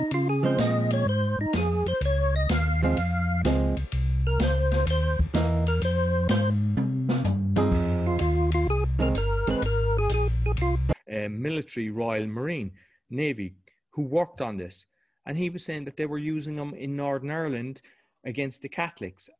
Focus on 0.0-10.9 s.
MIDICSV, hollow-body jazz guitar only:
0, 0, Header, 1, 2, 480
1, 0, Start_track
1, 0, Key_signature, -4, "minor"
1, 0, Tempo, 475813
1, 108, Time_signature, 4, 2, 24, 8
1, 11025, End_track
2, 0, Start_track
2, 0, Title_t, "Hollow-body jazz guitar"
2, 0, Program_c, 0, 26
2, 435, Note_on_c, 0, 53, 60
2, 443, Note_on_c, 0, 56, 65
2, 449, Note_on_c, 0, 60, 68
2, 1038, Note_off_c, 0, 53, 0
2, 1042, Note_off_c, 0, 56, 0
2, 1046, Note_off_c, 0, 60, 0
2, 2851, Note_on_c, 0, 53, 57
2, 2859, Note_on_c, 0, 56, 67
2, 2865, Note_on_c, 0, 60, 72
2, 2982, Note_off_c, 0, 53, 0
2, 2986, Note_off_c, 0, 56, 0
2, 2989, Note_off_c, 0, 60, 0
2, 3481, Note_on_c, 0, 53, 54
2, 3490, Note_on_c, 0, 56, 70
2, 3491, Note_on_c, 0, 60, 70
2, 3769, Note_off_c, 0, 53, 0
2, 3773, Note_off_c, 0, 56, 0
2, 3774, Note_off_c, 0, 60, 0
2, 5386, Note_on_c, 0, 52, 60
2, 5396, Note_on_c, 0, 63, 64
2, 5398, Note_on_c, 0, 58, 66
2, 5680, Note_off_c, 0, 52, 0
2, 5686, Note_off_c, 0, 63, 0
2, 5687, Note_off_c, 0, 58, 0
2, 7631, Note_on_c, 0, 53, 73
2, 7637, Note_on_c, 0, 63, 74
2, 7638, Note_on_c, 0, 60, 66
2, 7642, Note_on_c, 0, 68, 86
2, 8235, Note_off_c, 0, 53, 0
2, 8238, Note_off_c, 0, 60, 0
2, 8238, Note_off_c, 0, 63, 0
2, 8240, Note_off_c, 0, 68, 0
2, 9069, Note_on_c, 0, 51, 60
2, 9078, Note_on_c, 0, 56, 60
2, 9083, Note_on_c, 0, 60, 68
2, 9209, Note_off_c, 0, 51, 0
2, 9214, Note_off_c, 0, 56, 0
2, 9216, Note_off_c, 0, 60, 0
2, 9559, Note_on_c, 0, 51, 53
2, 9560, Note_on_c, 0, 56, 53
2, 9565, Note_on_c, 0, 60, 62
2, 9694, Note_off_c, 0, 51, 0
2, 9694, Note_off_c, 0, 56, 0
2, 9697, Note_off_c, 0, 60, 0
2, 10988, Note_on_c, 0, 51, 73
2, 11025, Note_off_c, 0, 51, 0
2, 11025, End_track
0, 0, End_of_file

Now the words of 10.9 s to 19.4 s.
uh, military Royal Marine Navy who worked on this, and he was saying that they were using them in Northern Ireland against the Catholics.